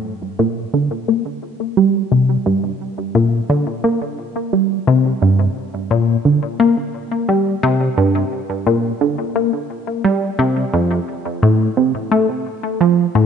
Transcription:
0.39 A#2
0.74 D3
1.08 A#3
1.77 G3
2.12 C3
2.46 G2
3.15 A#2
3.50 D3
3.84 A#3
4.53 G3
4.87 C3
5.22 G2
5.91 A#2
6.25 D3
6.60 A#3
7.29 G3
7.63 C3
7.98 G2
8.67 A#2
9.01 D3
9.36 A#3
10.05 G3
10.39 C3
10.74 F2
11.43 A2
11.77 C3
12.12 A3
12.81 F3
13.15 A2

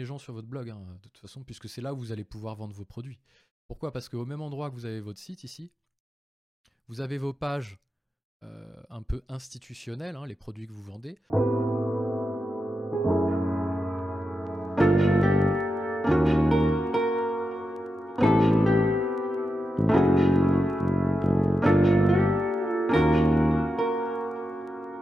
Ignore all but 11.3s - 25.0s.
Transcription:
11.32 A2 B3 C4 B4
11.38 E4 G4
12.93 G#4
13.04 F#2 A3 C#4
13.10 E4 G#4
14.77 G1 A#3 D4 F4 A4
15.23 G4
16.04 D#2 A#3 C#4
16.09 F4 F#4
16.51 A#4
16.94 A#4
18.18 A1 B3 C4
18.23 E4 G4 A4
18.66 G4
19.78 A1
19.89 A3 C#4
19.94 F#1 E4 F#4 G#4
20.80 F#1
21.22 F#1
21.62 G1 A#3 D4 F4 A4
21.67 F4
22.09 G4
22.67 F4
22.89 A#3 C#4
22.93 D#2 F4 F#4 A#4
23.79 A#4

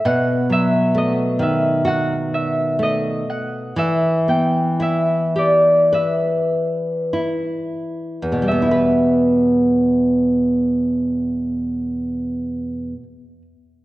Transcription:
Already playing: D5 E5
0.05 B2 F#5
0.50 F#3 E5
0.95 A3 D#5
1.39 D#3 E5
1.85 F#4 F#5
2.34 E5
2.79 A3 D#5
3.29 F#5
3.76 E3 E5
4.28 B3 G5
4.80 E4 E5
5.36 G4 D5
5.93 B4 E5
7.13 E4
8.23 E2
8.32 B2
8.42 G3
8.48 B3 E5
8.62 E4
8.71 B4

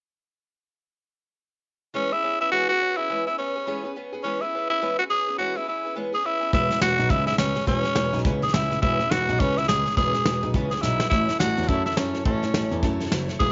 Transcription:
1.94 E3 G#3 B3 C#4 G#4 B4
2.11 B3 C#4 E4 G#4 B4
2.23 B3 C#4 G#4 B4
2.40 B3 C#4 E4 G#4 B4
2.52 E3 G#3 B3 C#4 F#4 G#4 B4
2.69 B3 C#4 F#4 G#4 B4
2.81 B3 C#4 G#4 B4
2.97 B3 C#4 E4 G#4 B4
3.10 E3 G#3 B3 C#4 G#4 B4
3.27 B3 C#4 E4 G#4 B4
3.38 B3 C#4 G#4 B4
3.56 B3 C#4 G#4 B4
3.67 E3 G#3 B3 C#4 G#4 B4
3.84 B3 C#4 G#4 B4
3.96 B3 C#4 G#4 B4
4.12 B3 C#4 G#4 B4
4.23 E3 G#3 B3 C#4 G#4 B4
4.41 C#4 E4 G#4 B4
4.54 B3 C#4 G#4 B4
4.70 B3 C#4 E4 G#4 B4
4.81 E3 G#3 B3 C#4 G#4 B4
4.98 B3 C#4 F#4 G#4 B4
5.10 B3 C#4 G#4 B4
5.28 B3 C#4 G#4 B4
5.38 E3 G#3 B3 C#4 F#4 G#4 B4
5.55 B3 C#4 E4 G#4 B4
5.66 B3 C#4 E4 G#4 B4
5.84 B3 C#4 G#4 B4
5.96 E3 G#3 B3 C#4 G#4 B4
6.12 B3 C#4 G#4 B4
6.23 B3 C#4 E4 G#4 B4
6.40 B3 C#4 G#4 B4
6.52 E1 C#3 E3 B3 C#4 E4 G#4 B4, kick, snare
6.70 E1 B3 C#4 G#4 B4, snare
6.81 E1 B3 C#4 F#4 G#4 B4, snare, hi-hat pedal
6.98 B1 B3 C#4 G#4 B4, snare
7.10 C#2 C#3 E3 B3 C#4 E4 G#4 B4, kick, snare
7.26 C#2 B3 C#4 E4 G#4 B4, snare
7.33 snare
7.38 C#2 B3 C#4 G#4 B4, snare, hi-hat pedal
7.55 C#2 B3 C#4 G#4 B4, snare
7.61 snare
7.66 E1 C#3 E3 B3 C#4 G#4 B4, kick, snare
7.84 E1 B3 G#4 B4, snare
7.96 E1 B3 C#4 G#4 B4, snare, hi-hat pedal
8.13 B1 B3 C#4 G#4 B4, snare
8.19 snare
8.25 C#2 C#3 E3 B3 C#4 G#4 B4, kick, snare
8.42 C#2 B3 C#4 G#4 B4, snare
8.48 snare
8.53 C#2 B3 C#4 E4 G#4 B4, snare, hi-hat pedal
8.70 C#2 B3 C#4 G#4 B4, snare
8.81 E1 C#3 E3 B3 C#4 E4 G#4 B4, kick, snare
8.99 E1 C#4 G#4 B4, snare
9.10 E1 B3 C#4 F#4 G#4 B4, snare, hi-hat pedal
9.28 B1 B3 C#4 G#4 B4, snare
9.40 C#2 C#3 E3 B3 C#4 G#4 B4, kick, snare
9.57 C#2 B3 C#4 E4 G#4 B4, snare
9.64 C#4, snare
9.68 C#2 B3 G#4 B4, snare, hi-hat pedal
9.84 C#2 B3 C#4 G#4 B4, snare
9.91 snare
9.97 E1 C#3 E3 B3 C#4 G#4 B4, kick, snare
10.14 E1 B3 C#4 G#4 B4, snare
10.25 E1 B3 C#4 G#4 B4, snare, hi-hat pedal
10.42 B1 B3 C#4 G#4 B4, snare
10.54 C#2 C#3 E3 B3 C#4 G#4 B4, kick, snare
10.71 C#2 C#4 G#4 B4, snare
10.77 snare
10.82 B1 B3 C#4 E4 G#4 B4, snare, hi-hat pedal
11.00 B1 B3 C#4 G#4 B4, snare
11.10 A1 F#3 A3 E4 A4 C#5, kick, snare
11.28 A1 E4 A4 C#5, snare
11.39 A1 F#3 E4 F#4 A4 C#5, snare, hi-hat pedal
11.57 E2 E4 A4 C#5, snare
11.63 snare
11.68 F#2 F#3 A3 E4 A4 C#5, kick, snare
11.85 F#2 E4 A4 C#5, snare
11.91 snare
11.97 F#2 F#3 C#4 E4 A4 C#5, snare, hi-hat pedal
12.14 F#2 E4 A4 C#5, snare
12.25 A1 F#3 A3 C#4 E4 A4 C#5, kick, snare
12.43 A1 E4 A4 C#5, snare
12.54 A1 F#3 E4 A4 C#5, snare, hi-hat pedal
12.71 E2 E4 A4 C#5, snare
12.83 F#2 F#3 A3 E4 A4 C#5, kick, snare
12.99 F#2 E4 A4 C#5, snare
13.06 snare
13.11 F#1 F#3 E4 A4 C#5, snare, hi-hat pedal
13.28 F#1 E4 A4 C#5, snare
13.39 E1 C#3 E3 B3 E4 G#4 B4, kick, snare

